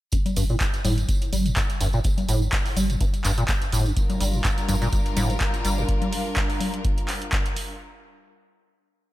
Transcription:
0.12 acid bass G2, kick, closed hi-hat, tambourine
0.26 closed hi-hat, tambourine, low conga
0.36 sub bass G1, acid bass G2, open hi-hat, tambourine
0.49 acid bass A#2, tambourine
0.60 acid bass G1, kick, clap, closed hi-hat, tambourine
0.73 closed hi-hat, tambourine
0.85 sub bass G1, acid bass A2, open hi-hat, tambourine, low conga
0.98 acid bass G2, closed hi-hat, tambourine
1.09 kick, closed hi-hat, tambourine
1.22 closed hi-hat, tambourine
1.33 sub bass G1, acid bass G3, open hi-hat, tambourine, low conga
1.46 acid bass G2, closed hi-hat, tambourine
1.56 acid bass G2, kick, clap, closed hi-hat, tambourine
1.69 closed hi-hat, tambourine
1.80 sub bass G1, acid bass G2, open hi-hat, tambourine
1.93 acid bass A#2, tambourine
2.04 acid bass G1, kick, closed hi-hat, tambourine
2.17 closed hi-hat, tambourine, low conga
2.28 sub bass G1, acid bass A2, open hi-hat, tambourine
2.42 acid bass G2, tambourine
2.52 kick, clap, closed hi-hat, tambourine
2.65 open hi-hat, tambourine
2.77 sub bass G1, acid bass G3, open hi-hat, tambourine, low conga
2.90 acid bass G2, closed hi-hat, tambourine
3.01 acid bass G2, kick, closed hi-hat, tambourine
3.14 closed hi-hat, tambourine
3.24 sub bass G1, acid bass G2, clap, open hi-hat, tambourine
3.38 acid bass A#2, closed hi-hat, tambourine
3.48 acid bass G1, kick, clap, closed hi-hat, tambourine
3.62 closed hi-hat, tambourine
3.72 sub bass G1, acid bass A2, open hi-hat, tambourine
3.85 acid bass G2, tambourine
3.97 string section G3 D4 F4 A#4, kick, closed hi-hat, tambourine
4.10 closed hi-hat, tambourine, low conga
4.21 sub bass G1, acid bass G3, open hi-hat, tambourine
4.33 acid bass G2, tambourine
4.44 acid bass G2, kick, clap, closed hi-hat, tambourine
4.58 closed hi-hat, tambourine
4.69 sub bass G1, acid bass G2, open hi-hat, tambourine, low conga
4.82 acid bass A#2, closed hi-hat, tambourine
4.93 acid bass G1, kick, closed hi-hat, tambourine
5.06 closed hi-hat, tambourine
5.17 sub bass G1, acid bass A2, open hi-hat, tambourine, low conga
5.30 acid bass G2, closed hi-hat, tambourine
5.41 kick, clap, closed hi-hat, tambourine
5.54 closed hi-hat, tambourine
5.65 sub bass G1, acid bass G3, open hi-hat, tambourine
5.78 acid bass G2, tambourine
5.89 kick, closed hi-hat
6.02 closed hi-hat, low conga
6.13 open hi-hat
6.36 kick, clap, closed hi-hat
6.50 open hi-hat
6.61 open hi-hat, low conga
6.74 closed hi-hat
6.85 kick, closed hi-hat
6.98 closed hi-hat
7.08 clap, open hi-hat
7.22 closed hi-hat
7.32 kick, clap, closed hi-hat
7.46 closed hi-hat
7.56 open hi-hat

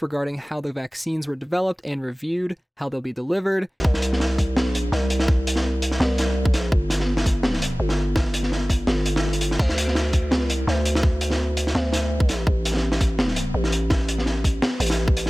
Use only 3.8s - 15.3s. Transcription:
3.85 808-style bass C2, kick
3.94 snare
4.02 closed hi-hat
4.13 snare
4.20 snare
4.38 kick, closed hi-hat
4.57 808-style bass B1, snare
4.75 closed hi-hat
4.81 808-style bass A#1
4.92 808-style bass C2, snare
5.10 closed hi-hat
5.20 snare
5.28 kick
5.47 closed hi-hat
5.56 snare
5.82 closed hi-hat
5.92 snare
6.00 808-style bass C2, snare
6.18 snare, closed hi-hat
6.45 kick
6.50 808-style bass B1, snare, closed hi-hat
6.72 808-style bass G1, kick
6.90 snare, closed hi-hat
7.00 snare
7.17 snare
7.26 kick, closed hi-hat
7.43 snare
7.54 snare
7.62 closed hi-hat
7.80 808-style bass G1
7.89 snare
8.16 kick, snare
8.34 closed hi-hat
8.43 snare
8.52 snare
8.70 kick, closed hi-hat
8.87 808-style bass G1, snare
9.06 closed hi-hat
9.16 snare
9.33 closed hi-hat
9.41 closed hi-hat
9.51 snare
9.59 808-style bass D2, kick, crash
9.69 snare
9.78 closed hi-hat
9.88 snare
9.95 snare
10.13 kick, closed hi-hat
10.31 808-style bass C#2, snare
10.50 closed hi-hat
10.55 808-style bass C2
10.67 808-style bass D2, snare
10.85 closed hi-hat
10.95 snare
11.03 kick
11.21 closed hi-hat
11.30 snare
11.57 closed hi-hat
11.67 snare
11.75 808-style bass D2, snare
11.93 snare, closed hi-hat
12.20 kick
12.29 snare, closed hi-hat
12.47 808-style bass A1, kick
12.65 snare, closed hi-hat
12.71 snare
12.74 snare
12.77 snare
12.92 snare
13.01 kick, closed hi-hat
13.19 snare
13.28 snare
13.36 closed hi-hat
13.54 808-style bass A1
13.64 snare
13.72 closed hi-hat
13.90 kick, snare
14.09 closed hi-hat
14.19 snare
14.26 snare
14.44 kick, closed hi-hat
14.62 snare
14.80 808-style bass A1, closed hi-hat
14.86 snare, closed hi-hat
14.92 closed hi-hat
15.08 kick
15.17 closed hi-hat
15.26 snare

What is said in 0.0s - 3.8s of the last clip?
regarding how the vaccines were developed and reviewed, how they'll be delivered,